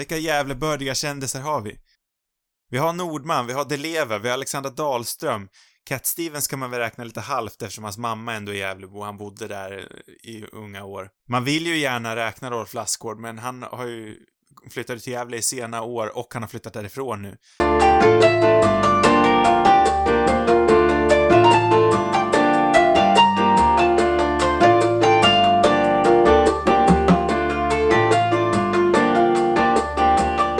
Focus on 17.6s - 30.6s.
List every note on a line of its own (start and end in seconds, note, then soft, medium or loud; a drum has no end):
17.60 17.94 D2 loud
17.60 17.99 D3 medium
17.60 18.00 A3 medium
17.60 17.99 D4 medium
17.60 18.02 D4 medium
17.60 18.01 F4 medium
17.80 17.99 G4 medium
17.80 cowbell medium
17.80 maracas medium
18.00 18.58 A1 loud
18.00 18.21 A3 medium
18.00 18.21 D4 medium
18.00 18.40 F4 medium
18.00 18.20 F4 medium
18.00 18.22 A4 medium
18.00 maracas soft
18.20 18.83 E5 loud
18.20 muted steel-string acoustic guitar stroke medium
18.20 cowbell loud
18.20 maracas medium
18.41 18.61 A3 medium
18.41 18.62 D4 medium
18.41 18.61 F4 medium
18.41 18.62 A4 medium
18.41 maracas soft
18.62 19.59 G1 loud
18.62 19.02 D3 medium
18.62 19.03 A3 medium
18.62 19.03 D4 medium
18.62 19.03 F4 medium
18.62 19.02 D5 medium
18.62 cowbell medium
18.62 maracas medium
18.83 19.04 D5 loud
18.83 cowbell medium
18.83 maracas soft
19.03 19.64 D3 medium
19.03 19.67 F3 medium
19.03 19.65 A#3 medium
19.03 19.43 D4 medium
19.03 19.65 D4 medium
19.03 19.64 G4 loud
19.03 19.22 C5 loud
19.03 cowbell loud
19.03 maracas medium
19.24 19.66 A#4 medium
19.24 maracas soft
19.44 19.64 F4 medium
19.44 cowbell medium
19.44 maracas medium
19.65 20.03 D2 loud
19.65 19.85 F3 medium
19.65 19.85 A#3 medium
19.65 19.85 D4 medium
19.65 20.44 G4 medium
19.65 19.85 G4 medium
19.65 20.05 D5 medium
19.65 cowbell medium
19.65 maracas soft
19.86 muted steel-string acoustic guitar stroke medium
19.86 cowbell loud
19.86 maracas medium
20.06 20.26 C2 medium
20.06 20.26 F3 medium
20.06 20.26 A#3 medium
20.06 20.27 D4 medium
20.06 20.46 G4 medium
20.06 20.26 G4 medium
20.06 20.27 A#4 loud
20.06 maracas soft
20.26 21.24 D2 medium
20.26 20.67 F3 soft
20.26 20.68 A#3 medium
20.26 20.68 D4 medium
20.26 20.68 G4 medium
20.26 20.47 C5 loud
20.26 cowbell medium
20.26 maracas medium
20.47 20.87 F4 medium
20.47 20.67 A#4 loud
20.47 cowbell medium
20.47 maracas soft
20.67 21.29 D3 medium
20.67 21.29 A3 medium
20.67 21.31 D4 medium
20.67 21.30 F4 medium
20.67 20.97 A4 medium
20.67 cowbell loud
20.67 maracas medium
20.89 21.29 D4 medium
20.89 maracas soft
21.09 21.29 D5 medium
21.09 cowbell medium
21.09 maracas medium
21.29 21.88 A1 loud
21.29 21.50 A3 medium
21.29 21.50 D4 medium
21.29 21.70 F4 medium
21.29 21.50 F4 medium
21.29 21.44 E5 medium
21.29 maracas soft
21.44 21.51 A#5 medium
21.51 22.14 A5 loud
21.51 muted steel-string acoustic guitar stroke medium
21.51 cowbell loud
21.51 maracas medium
21.71 21.91 A3 medium
21.71 21.91 D4 medium
21.71 21.91 F4 medium
21.71 21.91 A4 medium
21.71 maracas soft
21.91 22.89 G1 medium
21.91 22.31 D3 soft
21.91 22.33 A3 medium
21.91 22.32 D4 medium
21.91 22.33 F4 medium
21.91 22.32 D5 medium
21.91 cowbell medium
21.91 maracas medium
22.12 22.19 G5 medium
22.12 cowbell medium
22.12 maracas soft
22.32 22.94 D3 medium
22.32 22.96 F3 medium
22.32 22.94 A#3 medium
22.32 22.73 D4 medium
22.32 22.95 D4 medium
22.32 22.93 G4 medium
22.32 cowbell loud
22.32 maracas medium
22.53 maracas soft
22.74 22.95 F4 medium
22.74 22.93 E5 medium
22.74 cowbell medium
22.74 maracas medium
22.94 23.53 G2 medium
22.94 23.14 F3 medium
22.94 23.15 A#3 medium
22.94 23.15 D4 medium
22.94 23.15 G4 medium
22.94 23.35 D5 medium
22.94 23.15 F5 medium
22.94 cowbell medium
22.94 maracas soft
23.15 23.79 A#5 loud
23.15 muted steel-string acoustic guitar stroke medium
23.15 cowbell loud
23.15 maracas medium
23.36 23.54 F3 medium
23.36 23.56 A#3 medium
23.36 23.56 D4 medium
23.36 23.56 G4 medium
23.36 23.77 G4 medium
23.36 maracas soft
23.56 24.54 D2 medium
23.56 23.96 F3 medium
23.56 23.97 A#3 medium
23.56 23.97 D4 soft
23.56 23.98 G4 medium
23.56 cowbell medium
23.56 maracas medium
23.77 24.18 F4 medium
23.77 23.84 A5 medium
23.77 cowbell medium
23.77 maracas soft
23.97 24.59 D3 medium
23.97 24.59 A3 medium
23.97 24.61 D4 medium
23.97 24.60 F4 medium
23.97 cowbell loud
23.97 maracas medium
24.19 24.59 D4 medium
24.19 maracas soft
24.40 24.62 C5 loud
24.40 cowbell medium
24.40 maracas medium
24.60 25.18 A1 medium
24.60 24.80 A3 medium
24.60 24.80 D4 medium
24.60 24.80 F4 medium
24.60 25.01 F4 medium
24.60 25.04 D5 loud
24.60 maracas soft
24.80 muted steel-string acoustic guitar stroke medium
24.80 cowbell loud
24.80 maracas medium
25.01 25.21 A3 medium
25.01 25.21 D4 medium
25.01 25.21 F4 medium
25.01 25.22 A4 medium
25.01 25.23 G5 loud
25.01 maracas soft
25.21 26.20 G1 loud
25.21 25.62 D3 medium
25.21 25.63 A3 medium
25.21 25.63 D4 medium
25.21 25.63 F4 medium
25.21 25.62 D5 medium
25.21 25.61 F5 loud
25.21 cowbell medium
25.21 maracas medium
25.43 cowbell medium
25.43 maracas soft
25.63 26.24 D3 medium
25.63 26.25 F3 medium
25.63 26.25 A#3 medium
25.63 26.04 D4 medium
25.63 26.25 D4 medium
25.63 26.24 G4 medium
25.63 26.83 D5 loud
25.63 cowbell loud
25.63 maracas medium
25.84 maracas soft
26.04 26.25 F4 medium
26.04 26.24 A#4 loud
26.04 cowbell medium
26.04 maracas medium
26.25 26.64 D2 medium
26.25 26.46 F3 medium
26.25 26.46 A#3 medium
26.25 26.46 D4 medium
26.25 26.45 G4 medium
26.25 26.46 A4 loud
26.25 26.65 D5 medium
26.25 cowbell medium
26.25 maracas soft
26.45 26.51 G4 loud
26.45 muted steel-string acoustic guitar stroke medium
26.45 cowbell loud
26.45 maracas medium
26.66 26.86 C2 medium
26.66 26.86 F3 medium
26.66 26.87 A#3 medium
26.66 26.87 D4 medium
26.66 26.71 F4 medium
26.66 26.86 G4 medium
26.66 27.07 G4 medium
26.66 high bongo loud
26.66 maracas soft
26.86 27.85 D2 medium
26.86 27.28 F3 soft
26.86 27.28 A#3 medium
26.86 27.28 D4 medium
26.86 27.25 G4 medium
26.86 27.29 G4 medium
26.86 cowbell medium
26.86 low bongo medium
26.86 maracas medium
27.08 27.29 F4 medium
27.08 cowbell medium
27.08 low bongo loud
27.08 maracas soft
27.28 27.89 D3 medium
27.28 27.90 A3 medium
27.28 27.91 D4 medium
27.28 27.89 F4 medium
27.28 cowbell loud
27.28 maracas medium
27.50 27.90 F4 medium
27.50 maracas soft
27.70 27.90 A4 medium
27.70 cowbell medium
27.70 maracas medium
27.90 28.49 A1 medium
27.90 28.10 A3 medium
27.90 28.10 D4 medium
27.90 28.10 F4 medium
27.90 28.11 G4 medium
27.90 28.11 A4 medium
27.90 maracas soft
28.11 28.31 F4 medium
28.11 28.32 F4 medium
28.11 muted steel-string acoustic guitar stroke medium
28.11 cowbell loud
28.11 maracas medium
28.32 28.53 A3 medium
28.32 28.52 D4 medium
28.32 28.52 F4 medium
28.32 28.72 D5 medium
28.32 maracas soft
28.52 29.50 G1 medium
28.52 28.93 D3 soft
28.52 28.94 A3 soft
28.52 28.94 D4 medium
28.52 28.94 F4 medium
28.52 cowbell medium
28.52 maracas medium
28.73 28.93 F4 medium
28.73 cowbell medium
28.73 maracas soft
28.94 29.55 D3 medium
28.94 29.57 F3 medium
28.94 29.56 A#3 medium
28.94 29.14 D4 medium
28.94 29.56 D4 medium
28.94 29.55 G4 medium
28.94 cowbell loud
28.94 maracas medium
29.15 29.55 F4 medium
29.15 maracas soft
29.35 cowbell medium
29.35 maracas medium
29.56 30.14 D2 medium
29.56 29.76 F3 medium
29.56 29.76 A#3 medium
29.56 29.96 D4 medium
29.56 29.76 D4 medium
29.56 29.76 G4 medium
29.56 cowbell medium
29.56 maracas soft
29.76 muted steel-string acoustic guitar stroke medium
29.76 cowbell loud
29.76 maracas medium
29.97 30.17 F3 medium
29.97 30.18 A#3 medium
29.97 30.17 D4 medium
29.97 30.37 G4 medium
29.97 30.17 G4 medium
29.97 maracas soft
30.17 30.59 D2 medium
30.17 30.58 F3 soft
30.17 30.59 A#3 soft
30.17 30.59 D4 medium
30.17 30.59 G4 medium
30.17 cowbell medium
30.17 maracas medium
30.38 30.59 D5 medium
30.38 cowbell medium
30.38 maracas soft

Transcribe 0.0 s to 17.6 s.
Vilka jävla bördiga kändisar har vi? Vi har Nordman, vi har Deleva, vi har Alexandra Dahlström. Cat Stevens kan man väl räkna lite halvt eftersom hans mamma ändå är Gävlebo. Han bodde där i unga år. Man vill ju gärna räkna Rolf Lassgård, men han har ju flyttat till Gävle i sena år och han har flyttat därifrån nu.